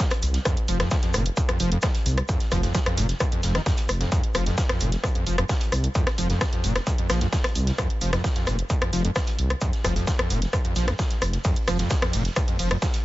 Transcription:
0.11 cross-stick, closed hi-hat
0.22 C2, open hi-hat, shaker
0.34 snare, closed hi-hat
0.45 F2, kick, cross-stick, closed hi-hat, shaker
0.57 closed hi-hat
0.68 F1 F3, open hi-hat, shaker
0.80 F2, cross-stick, snare, closed hi-hat
0.91 F3, kick, snare, closed hi-hat, shaker
1.03 F2, snare, closed hi-hat
1.14 F1 A#2, cross-stick, open hi-hat, shaker
1.26 closed hi-hat
1.37 F2, kick, closed hi-hat, shaker
1.49 F2, cross-stick, closed hi-hat
1.60 F1 F3, open hi-hat, shaker
1.72 F2, closed hi-hat
1.82 F3, kick, cross-stick, snare, closed hi-hat, shaker
1.95 closed hi-hat
2.06 C2, open hi-hat, shaker
2.18 cross-stick, closed hi-hat
2.28 F2, kick, closed hi-hat, shaker
2.40 snare, closed hi-hat
2.51 F1 F3, kick, cross-stick, open hi-hat, shaker
2.63 F2, snare, open hi-hat
2.74 F3, kick, snare, closed hi-hat, shaker
2.86 F2, cross-stick, closed hi-hat
2.97 F1 A#2, open hi-hat, shaker
3.09 snare, closed hi-hat
3.20 F2, kick, cross-stick, closed hi-hat, shaker
3.32 F2, closed hi-hat
3.43 F1 F2, snare, open hi-hat, shaker
3.55 D#3, cross-stick, snare, closed hi-hat
3.66 F2, kick, snare, closed hi-hat, shaker
3.77 closed hi-hat
3.89 F1, cross-stick, open hi-hat, shaker
4.01 F2, snare, closed hi-hat
4.12 F2, kick, closed hi-hat, shaker
4.24 closed hi-hat
4.34 F1 F3, cross-stick, open hi-hat, shaker
4.46 F2, snare, closed hi-hat
4.57 F3, kick, snare, closed hi-hat, shaker
4.69 F2, cross-stick, snare, closed hi-hat
4.80 F1 A#2, open hi-hat, shaker
4.92 snare, closed hi-hat
5.04 F2, kick, cross-stick, closed hi-hat, shaker
5.15 F2, closed hi-hat
5.26 F1 F3, open hi-hat, shaker
5.38 F2, cross-stick, closed hi-hat
5.49 F3, kick, snare, closed hi-hat, shaker
5.61 closed hi-hat
5.72 C2, cross-stick, open hi-hat, shaker
5.84 closed hi-hat
5.95 F2, kick, closed hi-hat, shaker
6.07 cross-stick, snare, closed hi-hat
6.18 F1 F3, open hi-hat, shaker
6.30 F2, snare, open hi-hat
6.41 F3, kick, cross-stick, snare, closed hi-hat, shaker
6.53 F2, closed hi-hat
6.64 F1 A#2, open hi-hat, shaker
6.75 cross-stick, snare, closed hi-hat
6.87 F2, kick, closed hi-hat, shaker
6.98 F2, closed hi-hat
7.09 A#1 F3, cross-stick, snare, open hi-hat, shaker
7.21 F2, snare, closed hi-hat
7.33 F3, kick, snare, closed hi-hat, shaker
7.44 cross-stick, closed hi-hat
7.55 C2, open hi-hat, shaker
7.67 snare, closed hi-hat
7.78 F2, kick, cross-stick, closed hi-hat, shaker
7.90 closed hi-hat
8.01 F1 F3, open hi-hat, shaker
8.13 F2, cross-stick, snare, closed hi-hat
8.24 F3, kick, snare, closed hi-hat, shaker
8.35 F2, snare, closed hi-hat
8.47 F1 A#2, cross-stick, open hi-hat, shaker
8.59 closed hi-hat
8.70 F2, kick, closed hi-hat, shaker
8.82 F2, cross-stick, closed hi-hat
8.93 F1 F3, open hi-hat, shaker
9.04 F2, closed hi-hat
9.15 F3, kick, cross-stick, snare, closed hi-hat, shaker
9.27 closed hi-hat
9.39 C2, open hi-hat
9.50 cross-stick, closed hi-hat
9.61 F2, kick, closed hi-hat, shaker
9.73 snare, closed hi-hat
9.84 F1 F3, kick, cross-stick, open hi-hat, shaker
9.96 F2, snare, open hi-hat
10.07 F3, kick, snare, closed hi-hat, shaker
10.19 F2, cross-stick, closed hi-hat
10.30 F1 A#2, open hi-hat, shaker
10.42 snare, closed hi-hat
10.53 F2, kick, cross-stick, closed hi-hat, shaker
10.65 F2, closed hi-hat
10.76 A#1 F3, snare, open hi-hat, shaker
10.87 F2, cross-stick, snare, closed hi-hat
10.99 F3, kick, snare, closed hi-hat, shaker
11.11 snare, closed hi-hat
11.22 F1, cross-stick, open hi-hat, shaker
11.33 snare, closed hi-hat
11.44 F2, kick, closed hi-hat, ride, shaker
11.56 closed hi-hat
11.68 F1 F3, cross-stick, open hi-hat, ride, shaker
11.79 F2, snare, closed hi-hat
11.90 F3, kick, snare, closed hi-hat, ride, shaker
12.02 F2, cross-stick, snare, closed hi-hat
12.13 F1 A#2, open hi-hat, ride, shaker
12.25 snare, closed hi-hat
12.36 F2, kick, cross-stick, closed hi-hat, ride, shaker
12.48 F2, closed hi-hat
12.59 F1 F3, open hi-hat, ride, shaker
12.71 F2, cross-stick, closed hi-hat
12.82 F3, kick, snare, closed hi-hat, ride, shaker
12.94 closed hi-hat

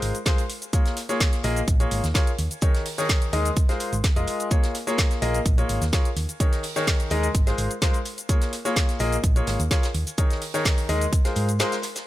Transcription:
Already playing: G#3 F4 G#4 A#4 C5
0.02 G#1, open hi-hat, shaker
0.15 closed hi-hat, cabasa
0.26 G#3 F4 G#4 A#4 C5, kick, snare, closed hi-hat, cabasa, shaker
0.38 closed hi-hat, cabasa
0.50 open hi-hat, shaker
0.62 closed hi-hat, cabasa
0.73 A#3 F4 G#4 A#4 C#5, kick, closed hi-hat, cabasa, shaker
0.86 snare, closed hi-hat, cabasa
0.97 snare, open hi-hat, shaker
1.09 A#3 F4 G#4 A#4 C#5, snare, closed hi-hat, cabasa
1.20 kick, snare, closed hi-hat, cabasa, shaker
1.33 snare, closed hi-hat, cabasa
1.44 A#1 A#3 F4 G#4 A#4 D#5, open hi-hat, shaker
1.56 closed hi-hat, cabasa
1.68 A#1, kick, closed hi-hat, cabasa, shaker
1.80 A#3 F4 G#4 A#4 C#5, closed hi-hat, cabasa
1.91 G#1, open hi-hat, shaker
2.04 D#2, snare, closed hi-hat, cabasa
2.14 F4 G#4 A#4 C#5, kick, snare, closed hi-hat, cabasa, shaker
2.27 closed hi-hat, cabasa
2.39 D#2, open hi-hat, shaker
2.51 closed hi-hat, cabasa
2.62 D#3 D#4 G#4 A#4 C#5, kick, closed hi-hat, cabasa, shaker
2.75 snare, closed hi-hat, cabasa
2.86 open hi-hat
2.98 D#3 D#4 G#4 A#4 C#5, snare, closed hi-hat, cabasa
3.09 kick, snare, closed hi-hat, cabasa, shaker
3.22 closed hi-hat, cabasa
3.33 D#2 G#3 D#4 G#4 A#4 D#5, open hi-hat, shaker
3.45 closed hi-hat, cabasa
3.57 kick, closed hi-hat, cabasa, shaker
3.69 G#3 F4 G#4 A#4 C5, snare, closed hi-hat, cabasa
3.80 open hi-hat, shaker
3.93 G#1, closed hi-hat, cabasa
4.04 kick, snare, closed hi-hat, cabasa, shaker
4.16 F1 G#3 F4 G#4 A#4 D#5, closed hi-hat, cabasa
4.28 open hi-hat, shaker
4.40 closed hi-hat, cabasa
4.51 A#3 F4 G#4 A#4 C#5, kick, closed hi-hat, cabasa, shaker
4.63 snare, closed hi-hat, cabasa
4.75 snare, open hi-hat, shaker
4.87 A#3 F4 G#4 A#4 C#5, snare, closed hi-hat, cabasa
4.98 kick, snare, closed hi-hat, cabasa, shaker
5.11 snare, closed hi-hat, cabasa
5.22 A#1 A#3 F4 G#4 A#4 D#5, open hi-hat, shaker
5.34 closed hi-hat, cabasa
5.46 A#1, kick, closed hi-hat, cabasa, shaker
5.58 A#3 F4 G#4 A#4 C#5, closed hi-hat, cabasa
5.69 G#1, open hi-hat, shaker
5.82 D#2, snare, closed hi-hat, cabasa
5.93 F4 G#4 A#4 C#5, kick, snare, closed hi-hat, cabasa, shaker
6.05 closed hi-hat, cabasa
6.16 D#2, open hi-hat, shaker
6.29 closed hi-hat, cabasa
6.40 D#3 D#4 G#4 A#4 C#5, kick, closed hi-hat, cabasa, shaker
6.52 snare, closed hi-hat, cabasa
6.63 open hi-hat
6.76 D#3 D#4 G#4 A#4 C#5, snare, closed hi-hat, cabasa
6.87 kick, snare, closed hi-hat, cabasa, shaker
7.00 closed hi-hat, cabasa
7.10 D#2 G#3 D#4 G#4 A#4 D#5, open hi-hat, shaker
7.23 closed hi-hat, cabasa
7.35 G#1, kick, closed hi-hat, cabasa, shaker
7.47 G#3 F4 G#4 A#4 C5, snare, closed hi-hat, cabasa
7.58 G#1, open hi-hat, shaker
7.71 closed hi-hat, cabasa
7.82 G#3 F4 G#4 A#4 C5, kick, snare, closed hi-hat, cabasa, shaker
7.93 closed hi-hat, cabasa
8.05 open hi-hat, shaker
8.18 closed hi-hat, cabasa
8.29 A#3 F4 G#4 A#4 C#5, kick, closed hi-hat, cabasa, shaker
8.41 snare, closed hi-hat, cabasa
8.53 snare, open hi-hat, shaker
8.65 A#3 F4 G#4 A#4 C#5, snare, closed hi-hat, cabasa
8.76 kick, snare, closed hi-hat, cabasa, shaker
8.88 snare, closed hi-hat, cabasa
8.99 A#1 A#3 F4 G#4 A#4 D#5, open hi-hat, shaker
9.12 closed hi-hat, cabasa
9.24 A#1, kick, closed hi-hat, cabasa, shaker
9.36 A#3 F4 G#4 A#4 C#5, closed hi-hat, cabasa
9.47 G#1, snare, open hi-hat, shaker
9.60 D#2, closed hi-hat, cabasa
9.71 F4 G#4 A#4 C#5, kick, snare, closed hi-hat, cabasa, shaker
9.83 snare, closed hi-hat, cabasa, shaker
9.94 D#2, closed hi-hat, open hi-hat
10.07 closed hi-hat, cabasa, shaker
10.18 D#3 D#4 G#4 A#4 C#5, kick, closed hi-hat, cabasa, shaker
10.30 snare, closed hi-hat, cabasa
10.42 open hi-hat
10.54 D#3 D#4 G#4 A#4 C#5, snare, closed hi-hat, cabasa
10.65 kick, snare, closed hi-hat, cabasa, shaker
10.78 open hi-hat, cabasa
10.89 D#2 G#3 D#4 G#4 A#4 D#5, open hi-hat, shaker
11.01 closed hi-hat, cabasa
11.13 kick, closed hi-hat, cabasa, shaker
11.25 G#3 F4 G#4 A#4 C5, snare, closed hi-hat, cabasa
11.36 G#2, open hi-hat, shaker
11.49 closed hi-hat, cabasa
11.59 G#3 F4 G#4 A#4 C5, snare, closed hi-hat, cabasa, shaker
11.72 snare, closed hi-hat, cabasa, shaker
11.82 snare, open hi-hat, shaker
11.96 snare, closed hi-hat, cabasa, shaker

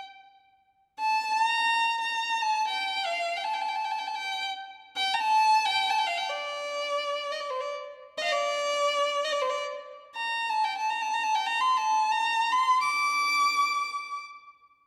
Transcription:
0.99 A5
1.31 A#5
2.01 A#5
2.42 A5
2.68 G5
3.05 F5
3.36 G5
3.43 A5
3.53 G5
3.61 A5
3.68 G5
3.75 A5
3.85 G5
3.91 A5
3.99 G5
4.07 A5
4.15 G5
4.96 G5
5.14 A#5
5.20 A5
5.65 G5
5.89 A5
5.98 G5
6.06 F5
6.17 G5
6.29 D5
7.31 D#5
7.40 D5
7.50 C5
7.60 D5
8.18 D#5
8.22 D#5 F5
8.32 D5
9.24 D#5
9.32 D5
9.41 C5
9.49 D5
10.15 A#5
10.49 A5
10.64 G5
10.78 A5
10.90 A#5
11.02 A5
11.13 A#5
11.23 A5
11.35 G5
11.46 A#5
11.61 C6
11.77 A5
12.11 A#5
12.52 C6
12.80 D6

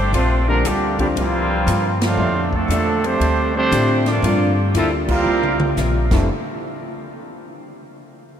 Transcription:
Already playing: G1 G3 A3 C4 D4 G4 C5
0.13 A#1 G3 A3 A#3 C4 D4 F4 A4 C5, ride
0.47 D3 F3 G3 A3 A#3 C4 D4 F4 A#4
0.64 D2 A#2 D3 G3 A#3 D4 F4 G4 A4, hi-hat pedal, ride
0.99 A#2 D3 G3 A#3 C4 D4 F4 G4, kick, ride
1.16 C2 G2 A#2 C3 F3 G3 A#3 C4 F4, ride
1.67 G2 C3 G3 A#3 F4, hi-hat pedal, ride
2.01 A2 D3 F3, snare, ride
2.05 A3 C4 D4 F4
2.17 F2 A#2 A3 D4 G4
2.52 D3 F3 A3 C4 D4 A4, kick
2.68 E2 A#2 A3 D4 G4, hi-hat pedal, ride
3.04 G3 A3 C4 D4 G4 C5, ride
3.20 D2 D3 A3 C4 G4, ride
3.55 G3 A3 C4 D4 G4 C5
3.71 A2 D3 G3 A3 C4 F4 G4, hi-hat pedal, ride
4.06 F3 A#3 D4 F4 A4 D5, snare, ride
4.22 G2 D3 G3 A#3 C4 F4 A4, ride
4.74 D2 G3 A#3 C4 E4 F4 A4 E5, hi-hat pedal, ride
5.07 G3 A#3 C4 F4 G4 A#4 F5, kick, crash
5.25 C2 C3 G3 A#3 F4
5.43 mid tom
5.60 mid tom
5.77 A#1 C3 G3 A#3 F4, snare, hi-hat pedal
6.11 F1 F2 C3 D3 E3 F3 G3 A3 C4 E4 A4, kick, snare, crash

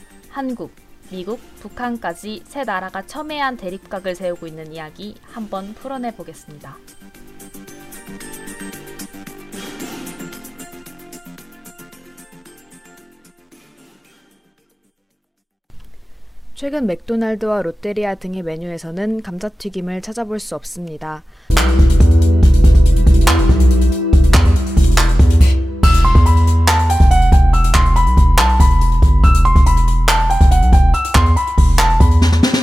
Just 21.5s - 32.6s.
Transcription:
Already playing: G3 E4 B4
21.51 closed hi-hat
21.58 B1, clap, closed hi-hat
21.68 closed hi-hat
21.79 E1, kick, closed hi-hat
21.90 closed hi-hat
22.00 E2, kick, closed hi-hat
22.11 closed hi-hat
22.21 closed hi-hat
22.43 E1 G3 E4, kick, closed hi-hat
22.53 closed hi-hat
22.64 E1, kick, closed hi-hat
22.75 kick, closed hi-hat
22.85 closed hi-hat
22.96 closed hi-hat
23.07 E1, kick, closed hi-hat
23.14 closed hi-hat
23.21 closed hi-hat
23.28 E2, clap, closed hi-hat
23.38 E1, closed hi-hat
23.49 B1, kick, closed hi-hat
23.60 closed hi-hat
23.70 closed hi-hat
23.81 closed hi-hat
23.92 closed hi-hat
24.13 E1, kick, closed hi-hat
24.24 closed hi-hat
24.34 E2, kick, clap, closed hi-hat
24.45 kick, closed hi-hat
24.55 closed hi-hat
24.66 closed hi-hat
24.77 E1, kick, closed hi-hat, open hi-hat
24.84 closed hi-hat
24.91 closed hi-hat
24.98 clap, closed hi-hat
25.09 closed hi-hat
25.19 E2, kick, closed hi-hat
25.30 closed hi-hat
25.41 kick, crash
25.83 E1 E6, kick, crash
25.94 closed hi-hat
26.04 C6, closed hi-hat
26.15 E2, kick, closed hi-hat
26.26 B5, closed hi-hat
26.36 closed hi-hat
26.47 closed hi-hat
26.68 A5, clap, closed hi-hat
26.79 closed hi-hat
26.90 G5, closed hi-hat
27.00 E1, kick, closed hi-hat
27.11 F#5, closed hi-hat
27.21 closed hi-hat
27.32 E1 G5, kick, closed hi-hat
27.53 E6, closed hi-hat
27.64 closed hi-hat
27.75 E1 C6, kick, clap
27.85 closed hi-hat
27.96 B5, closed hi-hat
28.07 B1, closed hi-hat
28.17 E1, kick, closed hi-hat
28.38 B1 A5, clap, closed hi-hat
28.49 closed hi-hat
28.60 E1 B5, kick, closed hi-hat
28.70 closed hi-hat
28.81 closed hi-hat
28.92 closed hi-hat
29.02 G1, kick, closed hi-hat
29.24 E1 E6, kick, closed hi-hat
29.34 closed hi-hat
29.45 C6, closed hi-hat
29.56 E1, kick, closed hi-hat
29.66 B5, closed hi-hat
29.77 closed hi-hat
29.87 closed hi-hat
30.09 A5, clap, closed hi-hat
30.19 closed hi-hat
30.30 G5, closed hi-hat
30.41 E1, kick, closed hi-hat
30.51 F#5, closed hi-hat
30.62 B1, closed hi-hat
30.73 E1 G5, kick, closed hi-hat
30.94 E6, closed hi-hat
31.04 closed hi-hat
31.15 E2 C6, kick, clap
31.26 closed hi-hat
31.36 B5, closed hi-hat
31.47 closed hi-hat
31.58 E1, kick, open hi-hat
31.79 A5, clap, closed hi-hat
31.90 closed hi-hat
32.00 E2 B5, kick, closed hi-hat
32.11 closed hi-hat
32.22 snare
32.32 snare
32.43 snare
32.53 snare

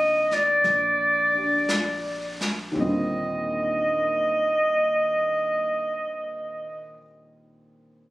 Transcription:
Already playing: D#2 D3 G3 C4 F4 D#5
0.31 D5, snare
0.64 A#1, brush sweep, snare
1.34 D4 G4
1.69 snare, hi-hat pedal
2.41 snare
2.72 D#2 A#2 D3
2.79 G3 C4 F4 D#5

